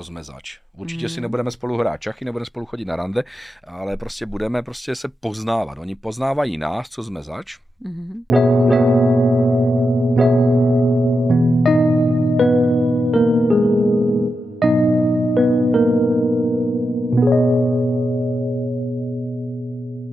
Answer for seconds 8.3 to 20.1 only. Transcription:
X:1
M:4/4
L:1/16
Q:"Swing 16ths" 1/4=81
K:B
V:1 name="Tine electric piano"
[B,,B,Gce]2 [B,,A,B,Gce]8 [B,,B,Gce]6 | z2 [Dd]4 [B,B]4 [A,A]2 [G,G]3 z | z2 [Dd]4 [B,B]2 [A,A]6 z2 | [B,,B,Gcd]16 |]
V:2 name="Tine electric piano" clef=bass
z16 | [B,,E,B,]2 z12 z2 | z2 [B,,F,B,]2 z12 | z16 |]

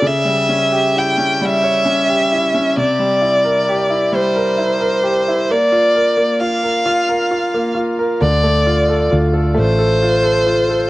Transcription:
X:1
M:6/8
L:1/16
Q:3/8=44
K:Dm
V:1 name="Violin"
e4 g2 e6 | d6 c6 | d4 f6 z2 | d4 z2 c6 |]
V:2 name="Grand piano"
^C, G, ^C G E C G, ^c C G E C | C, G, E B G E G, B E B G E | B, F B B, F B F B F B, F B | D, A, F A F A A, A F A F A |]
V:3 name="Fingered electric bass" clef=bass
z12 | z12 | z12 | D,,4 D,,2 A,,,6 |]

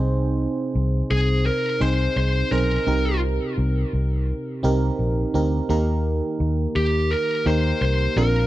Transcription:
X:1
M:4/4
L:1/16
Q:1/4=85
K:Eb
V:1 name="Lead electric guitar"
z6 A2 B2 c2 c2 B2- | B2 z12 z2 | z6 G2 B2 c2 c2 B2 |]
V:2 name="FM electric piano"
[C,CEAc]4 z6 [CEAc]2 z2 [CEAc]2 | [C,CEGB]6 z4 [CEGB]2 z2 [CEGB]2 | [E,B,EGB]6 z4 [B,EGB]2 z2 [B,,CDFB]2 |]
V:3 name="Fingered electric bass" clef=bass
C,,4 C,,2 C,,3 z C,,2 C,,2 _C,,2 | C,,4 C,,2 C,,3 z C,,2 B,,,2 D,,2 | E,,4 E,,2 E,,3 z E,,2 C,,2 B,,,2 |]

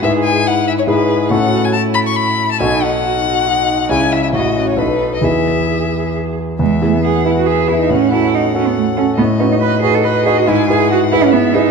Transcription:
X:1
M:3/4
L:1/16
Q:1/4=139
K:E
V:1 name="Violin"
e2 g2 f2 e c B4 | f3 g a2 b c' b3 a | g2 f8- f2 | g2 e e d3 c B3 d |
e8 z4 | e4 f4 e4 | f4 f8 | d8 d4 |
g4 f4 e4 |]
V:2 name="Cello"
G4 E4 G4 | F4 E8 | D4 F4 D4 | E4 F4 D4 |
G8- G2 z2 | G,2 A, B, G2 E F G2 E D | C2 E2 D2 C B, A,2 C2 | B,2 C D B2 G A B2 G F |
E2 G2 F2 E C B,2 D2 |]
V:3 name="Grand piano"
[G,,EGB]8 [G,,EGB]4 | [A,,CFA]12 | [B,,,DFA]12 | [C,,CEG]4 [A,,,CEF]4 [B,,,B,DA]4 |
[E,,B,EG]12 | E,,2 [B,EG]4 [B,EG]4 [B,EG]2 | A,,2 [CFA]4 [CFA]4 [CFA]2 | A,,2 [DFB]4 [DFB]4 [DFB]2 |
G,,2 [EGB]4 [EGB]4 [EGB]2 |]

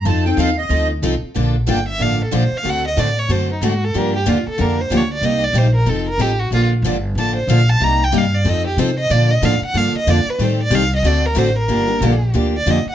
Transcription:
X:1
M:4/4
L:1/8
Q:"Swing" 1/4=186
K:Bb
V:1 name="Accordion"
a g f e2 z3 | z8 | z8 | z8 |
z8 | z8 | z8 | z8 |
z8 | z8 |]
V:2 name="Violin"
z8 | z2 g =e f A c f | ^f e d _d c E ^F A | B G F A B c _d =d |
e d c B A B G _G | F z3 a c f a | b g f d e G c e | d e f _g f e d _c |
c d f e d B c B- | B4 z d e _g |]
V:3 name="Steel-string acoustic guitar"
[F,CEA] [CEA] [F,CEA] z [F,CEA] z [F,CEA] z | [D,F,B,DA] z [D,F,B,DA] z [D,F,B,DA] z [D,F,B,DA] z | [D,A,C^FA] z [D,A,CFA] z [D,A,CFA] z [D,A,CFA] z | [D,F,B,DG] z [D,F,B,DG] z [D,F,B,DG] z [D,F,B,DG] z |
[C,G,B,EG] z [C,G,B,EG] z [F,CEA] z [F,CEA] z | [D,F,B,DA] z [D,F,B,DA] z [D,F,B,DA] z [D,F,B,DA] z | [C,G,B,EG] z [C,G,B,EG] z [F,CEA] z [F,CEA] z | [D,F,B,DA] z [D,F,B,DA] z [D,F,B,DA] z [D,F,B,DA] z |
[E,G,CGA] z [E,G,CGA] z [D,A,C^FA] z [D,A,CFA] z | [D,F,B,DG] [B,DG] [D,F,B,DG] z [D,F,B,DG] z [D,F,B,DG] z |]
V:4 name="Steel-string acoustic guitar"
[F,CEA] z [F,CEA] z [F,CEA] z [F,CEA] z | [D,F,B,DA] z [D,F,B,DA] z [D,F,B,DA] z [D,F,B,DA] z | [D,A,C^FA] z [D,A,CFA] z [D,A,CFA] z [D,A,CFA] z | [D,F,B,DG] z [D,F,B,DG] z [D,F,B,DG] z [D,F,B,DG] z |
[C,G,B,EG] z [C,G,B,EG] z [F,CEA] z [F,CEA] z | [D,F,B,DA] z [D,F,B,DA] z [D,F,B,DA] z [D,F,B,DA] z | [C,G,B,EG] z [C,G,B,EG] z [F,CEA] z [F,CEA] z | [D,F,B,DA] z [D,F,B,DA] z [D,F,B,DA] z [D,F,B,DA] z |
[E,G,CGA] z [E,G,CGA] z [D,A,C^FA] z [D,A,CFA] z | [D,F,B,DG] z [D,F,B,DG] z [D,F,B,DG] z [D,F,B,DG] z |]
V:5 name="Upright bass" clef=bass
F,,2 E,,2 D,,2 C,, z | B,,,2 G,,,2 A,,,2 B,,, z | D,,2 A,,2 ^F,,2 _A,,2 | G,,2 E,, z F,,2 D,,2 |
C,,2 B,,,2 F,,,2 A,,,2 | B,,,2 G,,,2 A,,,2 B,,,2 | C,,2 G,,2 F,,2 C,2 | B,,2 A,, z G,, z F,, z |
A,,2 C,,2 D,,2 A,,,2 | G,,,2 B,,,2 D,,2 F,, z |]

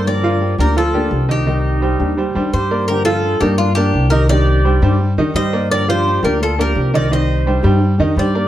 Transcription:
X:1
M:4/4
L:1/8
Q:1/4=170
K:Cdor
V:1 name="Cuban tres"
d3 B A3 G- | G6 c2 | B A2 G F G2 B | d4 z2 e2 |
d c2 B A B2 d | e4 z2 d2 |]
V:2 name="Flute"
B3 G F3 E- | E6 G2 | G F2 E D D2 G | G4 z2 c2 |
B G2 G F G2 B | c4 z2 G2 |]
V:3 name="Grand piano"
[B,Bd] [F,Ff]2 [B,Bd] [F,Ff] [B,Gd]2 [E,Ee] | [E,e]2 [G,Gc]2 [G,Gc] [G,Gc]2 [B,Bd] | z [F,Ff]2 [B,Bd]2 [B,Bd]2 [E,Ee] | [E,E]2 [G,Gc] [G,Gc]2 [E,Ee] [G,Gc] [B,Bd]- |
[B,Bd] [F,Ff]2 [B,Bd]2 [B,Bd]2 [E,Ee] | [E,e]2 [G,Gc] [G,Gc]2 [E,Ee] [G,Gc] [B,Bd] |]
V:4 name="Nylon-string guitar"
[D,F,B,DG]2 [F,B,DG] [F,B,DG] z [F,B,DG] [F,B,DG]2 | [C,E,G,G]2 [E,G,D] [E,G,DG] z [E,G,DG] [E,G,DG]2 | [D,F,B,DG]2 [F,B,DG] [F,B,DG] z [F,B,DG] [F,B,DG]2 | [C,E,G,DG]2 [E,G,DG] [E,G,DG] z [E,G,DG] [E,G,G]2 |
[D,F,B,DG]2 [F,B,DG] [F,B,DG] z [F,B,DG] [F,B,DG]2 | [C,E,G,G]2 [E,G,DG] [E,G,DG] z [E,G,DG] [E,G,DG]2 |]
V:5 name="Upright bass" clef=bass
G,,3 D,,3 C,,2- | C,,3 E,,2 F,, G,,2- | G,,3 G,,3 C,,2- | C,,3 G,,2 F,, G,,2- |
G,,3 D,,3 C,,2- | C,,3 G,,2 F,, G,,2 |]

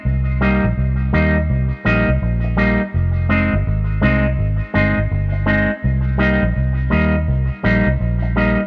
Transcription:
X:1
M:4/4
L:1/16
Q:"Swing 16ths" 1/4=83
K:Cm
V:1 name="Clean electric guitar"
z2 [G,B,E] z3 [G,B,E] z3 [G,B,E] z3 [G,B,E] z | z2 [A,CE] z3 [A,CE] z3 [A,CE] z3 [A,CE] z | z2 [G,B,E] z3 [G,B,E] z3 [G,B,E] z3 [G,B,E] z |]
V:2 name="Fingered electric bass" clef=bass
C,,3 B,,, C,,2 E,,2 C,, z B,,, C,, B,,,3 z | F,,,3 G,,, A,,,2 C,,2 A,,, z G,,, A,,, G,,,3 z | C,,3 B,,, C,,2 E,,2 C,, z B,,, C,, B,,,3 z |]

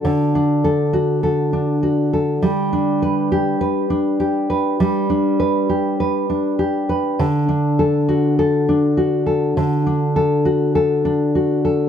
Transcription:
X:1
M:4/4
L:1/8
Q:"Swing 16ths" 1/4=101
K:D
V:1 name="Nylon-string guitar"
[D,DFA] D A F A D F A | G, D B G B D G B | G, D B G B D G B | D, D A F A D F A |
D, D A F A D F A |]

